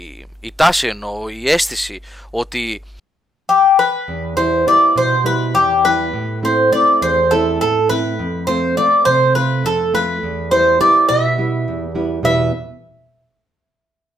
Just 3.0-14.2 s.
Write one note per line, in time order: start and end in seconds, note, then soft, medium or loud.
3.49 3.76 G4 medium
3.79 4.33 B4 medium
4.08 4.65 E2 medium
4.36 4.65 G3 soft
4.36 4.66 B3 soft
4.36 4.66 E4 soft
4.36 4.67 C5 medium
4.66 5.13 G3 soft
4.66 5.13 B3 soft
4.66 5.14 E4 soft
4.66 4.97 D5 medium
4.96 5.53 B2 medium
4.96 5.24 C5 medium
5.24 5.71 G3 soft
5.24 5.72 B3 soft
5.24 5.72 E4 soft
5.24 5.53 B4 medium
5.54 6.11 E2 medium
5.54 5.85 G4 medium
5.85 6.08 G3 soft
5.85 6.08 B3 soft
5.85 6.08 E4 soft
5.85 6.39 B4 medium
6.13 6.70 A2 medium
6.43 6.71 A3 soft
6.43 6.72 C4 soft
6.43 6.72 E4 soft
6.43 6.72 C5 medium
6.72 7.19 A3 soft
6.72 7.19 C4 soft
6.72 7.19 E4 soft
6.72 6.99 D5 medium
7.02 7.58 E2 medium
7.02 7.32 C5 medium
7.31 7.78 A3 soft
7.31 7.78 C4 soft
7.31 7.79 E4 medium
7.31 7.60 A4 medium
7.61 8.17 A2 medium
7.61 7.88 A4 medium
7.89 8.13 A3 soft
7.89 8.13 C4 soft
7.89 8.13 E4 soft
7.89 8.43 B4 medium
8.19 8.75 F2 medium
8.47 8.77 A3 soft
8.47 8.77 C4 soft
8.47 8.78 F4 soft
8.47 8.74 C5 medium
8.77 9.24 A3 soft
8.77 9.24 C4 soft
8.77 9.24 F4 medium
8.77 9.04 D5 medium
9.05 9.62 C3 medium
9.05 9.32 C5 medium
9.35 9.82 A3 soft
9.35 9.82 C4 soft
9.35 9.82 F4 soft
9.35 9.65 B4 medium
9.64 10.20 F2 medium
9.64 9.92 A4 medium
9.94 10.16 A3 soft
9.94 10.16 C4 soft
9.94 10.17 F4 soft
9.94 10.51 B4 medium
10.23 10.78 E2 medium
10.51 10.79 G3 soft
10.51 10.80 B3 soft
10.51 10.80 E4 soft
10.51 10.80 C5 medium
10.80 11.26 G3 soft
10.80 11.27 B3 soft
10.80 11.26 E4 soft
10.80 11.08 D5 medium
11.09 11.65 B2 medium
11.09 11.91 E5 medium
11.38 11.84 G3 soft
11.38 11.84 B3 soft
11.38 11.84 E4 soft
11.68 12.22 E2 medium
11.95 12.18 G3 soft
11.95 12.18 B3 soft
11.95 12.18 E4 soft
12.23 12.50 E2 soft
12.23 12.50 B2 soft
12.23 12.51 G3 soft
12.23 12.50 B3 medium
12.23 12.51 E4 soft
12.23 12.51 B4 medium
12.23 12.51 E5 medium